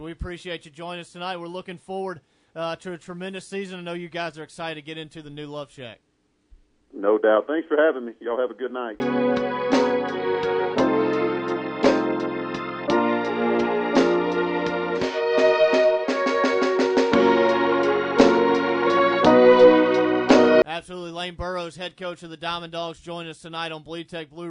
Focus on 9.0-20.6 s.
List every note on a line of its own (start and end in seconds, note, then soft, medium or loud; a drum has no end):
9.00 9.68 C#2 medium
9.00 9.68 C#3 medium
9.00 10.74 F#3 soft
9.00 9.31 B3 medium
9.00 9.69 B3 medium
9.00 10.74 B3 soft
9.00 9.31 C#4 medium
9.00 10.74 C#4 soft
9.00 9.35 F#4 medium
9.00 9.32 G#4 medium
9.00 10.74 G#4 medium
9.00 9.33 C#5 medium
9.00 closed hi-hat soft
9.05 9.39 B4 medium
9.36 9.71 B4 medium
9.36 kick medium
9.36 closed hi-hat soft
9.70 10.74 G#1 medium
9.70 10.36 B3 soft
9.70 10.37 C#4 soft
9.70 10.37 F#4 soft
9.70 10.38 G#4 soft
9.70 snare medium
9.70 closed hi-hat medium
9.74 10.06 B4 medium
9.74 10.39 A#5 medium
10.08 10.75 F#4 medium
10.08 10.76 A#4 medium
10.08 closed hi-hat soft
10.43 kick medium
10.43 closed hi-hat soft
10.76 11.80 C2 medium
10.76 11.80 C3 soft
10.76 12.87 F3 medium
10.76 11.42 A3 medium
10.76 11.43 C4 medium
10.76 12.86 C4 soft
10.76 11.43 D#4 medium
10.76 12.86 D#4 soft
10.76 11.44 F4 medium
10.76 12.86 A4 medium
10.76 11.44 C5 medium
10.76 kick loud
10.76 closed hi-hat medium
10.80 11.81 D#4 medium
10.80 11.81 F4 medium
10.80 11.59 A4 medium
11.13 closed hi-hat soft
11.48 closed hi-hat soft
11.82 12.90 C2 medium
11.82 12.49 A3 medium
11.82 12.49 C4 medium
11.82 12.50 D#4 medium
11.82 12.50 F4 medium
11.82 12.50 C5 medium
11.82 snare medium
11.82 closed hi-hat medium
12.20 closed hi-hat soft
12.54 kick medium
12.54 closed hi-hat soft
12.88 13.92 A#1 medium
12.88 13.92 A#2 soft
12.88 14.97 F3 medium
12.88 14.97 A#3 soft
12.88 13.93 A#3 medium
12.88 13.54 D4 medium
12.88 14.97 D4 soft
12.88 13.25 D4 medium
12.88 13.55 F4 medium
12.88 14.97 A#4 medium
12.88 kick medium
12.88 closed hi-hat medium
12.92 13.24 F4 medium
12.92 13.56 A#4 medium
13.25 13.95 D4 medium
13.25 13.95 F4 medium
13.25 13.97 G#4 medium
13.25 closed hi-hat soft
13.59 kick medium
13.59 closed hi-hat soft
13.93 14.97 F2 medium
13.93 14.60 D4 medium
13.93 14.98 D4 medium
13.93 14.61 F4 soft
13.93 14.98 F4 medium
13.93 15.02 A#4 medium
13.93 snare medium
13.93 closed hi-hat medium
13.97 14.62 G#4 medium
14.32 closed hi-hat soft
14.66 kick medium
14.66 closed hi-hat soft
15.01 16.09 F#4 medium
15.01 16.09 A#4 medium
15.01 16.43 D#5 loud
15.01 kick medium
15.01 snare soft
15.01 crash medium
15.38 snare medium
15.73 snare medium
16.08 17.10 F#4 medium
16.08 16.79 A#4 medium
16.08 16.75 C#5 medium
16.08 snare medium
16.26 snare medium
16.44 snare medium
16.62 snare medium
16.79 17.14 A#4 medium
16.79 snare medium
16.97 snare medium
17.11 18.89 F#1 medium
17.11 19.20 F#3 medium
17.11 17.79 F#3 medium
17.11 17.77 A#3 medium
17.11 17.78 C#4 medium
17.11 19.20 C#4 medium
17.11 19.20 F4 medium
17.11 17.78 F4 medium
17.11 19.20 A#4 medium
17.11 17.79 C#5 medium
17.11 kick loud
17.11 crash medium
17.16 18.16 C#4 medium
17.16 18.16 F4 medium
17.16 17.81 A#4 medium
17.49 closed hi-hat medium
17.83 18.19 G#4 medium
17.83 closed hi-hat medium
18.17 18.85 F#3 medium
18.17 18.83 A#3 medium
18.17 18.83 C#4 medium
18.17 19.21 C#4 medium
18.17 18.84 F4 medium
18.17 19.22 F4 medium
18.17 18.26 A4 medium
18.17 18.90 A#4 medium
18.17 snare loud
18.17 closed hi-hat medium
18.28 18.88 A#4 medium
18.55 closed hi-hat soft
18.89 19.21 A#1 medium
18.89 19.25 C#5 medium
18.89 closed hi-hat medium
19.23 20.62 B1 medium
19.23 20.26 B2 medium
19.23 20.62 F#3 medium
19.23 19.89 B3 medium
19.23 20.62 B3 medium
19.23 19.89 D#4 medium
19.23 20.62 D#4 medium
19.23 20.27 D#4 medium
19.23 19.89 F#4 medium
19.23 20.62 F#4 medium
19.23 20.27 F#4 medium
19.23 20.00 B4 loud
19.23 19.90 D#5 medium
19.23 19.90 A#5 medium
19.23 kick loud
19.23 closed hi-hat medium
19.59 closed hi-hat medium
19.94 closed hi-hat soft
20.29 20.62 B3 medium
20.29 20.62 D#4 medium
20.29 20.62 F#4 medium
20.29 20.62 A#4 medium
20.29 20.38 D5 medium
20.29 20.62 D#5 loud
20.29 snare loud
20.29 closed hi-hat medium
20.39 20.62 D#5 medium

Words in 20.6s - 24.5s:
Absolutely. Lane Burroughs, head coach of the Diamond Dogs, joining us tonight on Bleed Tech Blue